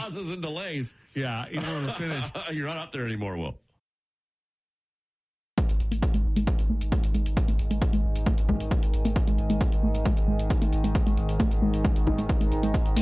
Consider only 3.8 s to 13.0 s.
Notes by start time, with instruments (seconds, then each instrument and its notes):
5.58 synth drone G#2 D#3, synth arpeggio sound G#3, ambient pad B3, kick, closed hi-hat
5.69 sub bass G#1, ambient pad D#5, closed hi-hat
5.78 sub bass G#1, ambient pad G#4 G#5, closed hi-hat
5.92 sub bass G#1, synth arpeggio sound A3, closed hi-hat
6.02 kick, closed hi-hat
6.14 sub bass G#1, synth arpeggio sound G#3, closed hi-hat
6.25 sub bass G#1
6.36 sub bass G#1, synth arpeggio sound G#3, closed hi-hat
6.47 kick, closed hi-hat
6.59 sub bass G#1, closed hi-hat
6.70 sub bass G#1, synth arpeggio sound A3
6.81 sub bass G#1, closed hi-hat
6.92 synth arpeggio sound G#3, kick, closed hi-hat
7.04 sub bass G#1, closed hi-hat
7.14 sub bass G#1, synth arpeggio sound G#3, closed hi-hat
7.26 sub bass G#1, closed hi-hat
7.37 kick, closed hi-hat
7.48 sub bass G#1, synth arpeggio sound A3, closed hi-hat
7.59 sub bass G#1, closed hi-hat
7.71 sub bass G#1, synth arpeggio sound G#3, closed hi-hat
7.82 kick, closed hi-hat
7.93 sub bass G#1, synth arpeggio sound G#3, closed hi-hat
8.04 sub bass G#1
8.16 sub bass G#1, closed hi-hat
8.26 synth arpeggio sound A3, kick, closed hi-hat
8.38 sub bass G#1, closed hi-hat
8.49 sub bass G#1, synth arpeggio sound G#3, kick
8.60 sub bass G#1, closed hi-hat
8.71 synth arpeggio sound G#3, kick, closed hi-hat
8.83 sub bass G#1, closed hi-hat
8.94 sub bass G#1, closed hi-hat
9.05 sub bass G#1, synth arpeggio sound A3, closed hi-hat
9.16 kick, closed hi-hat
9.27 sub bass G#1, synth arpeggio sound G#3, closed hi-hat
9.38 sub bass G#1, closed hi-hat
9.50 sub bass G#1, synth arpeggio sound G#3, closed hi-hat
9.61 kick, closed hi-hat
9.72 sub bass G#1, closed hi-hat
9.83 sub bass G#1, synth arpeggio sound A3
9.95 sub bass G#1, closed hi-hat
10.05 synth arpeggio sound G#3, kick, closed hi-hat
10.17 sub bass G#1, closed hi-hat
10.28 sub bass G#1, synth arpeggio sound G#3
10.39 sub bass G#1, closed hi-hat
10.50 kick, closed hi-hat
10.62 sub bass G#1, synth arpeggio sound A3, closed hi-hat
10.73 sub bass G#1, closed hi-hat
10.84 sub bass G#1, synth arpeggio sound G#3, closed hi-hat
10.95 kick, closed hi-hat
11.07 sub bass G#1, synth arpeggio sound G#3, closed hi-hat
11.17 sub bass G#1, closed hi-hat
11.29 sub bass G#1, closed hi-hat
11.40 synth arpeggio sound A3, kick, closed hi-hat
11.51 sub bass G#1, closed hi-hat
11.62 sub bass G#1, synth arpeggio sound G#3
11.74 sub bass G#1, closed hi-hat
11.85 synth arpeggio sound G#3, kick, closed hi-hat
11.96 sub bass G#1, closed hi-hat
12.07 sub bass G#1, synth arpeggio sound D#4, kick
12.18 sub bass G#1, synth arpeggio sound G#3, closed hi-hat
12.29 kick, closed hi-hat
12.41 sub bass G#1, synth arpeggio sound G#3, closed hi-hat
12.52 sub bass G#1, closed hi-hat
12.63 sub bass G#1, synth arpeggio sound G#3, closed hi-hat
12.74 kick, closed hi-hat
12.86 sub bass G#1, closed hi-hat
12.95 sub bass G#1, synth arpeggio sound A3, ambient pad C#6, open hi-hat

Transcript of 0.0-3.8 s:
pauses and delays. Yeah, you want to finish? You're not up there anymore, Will.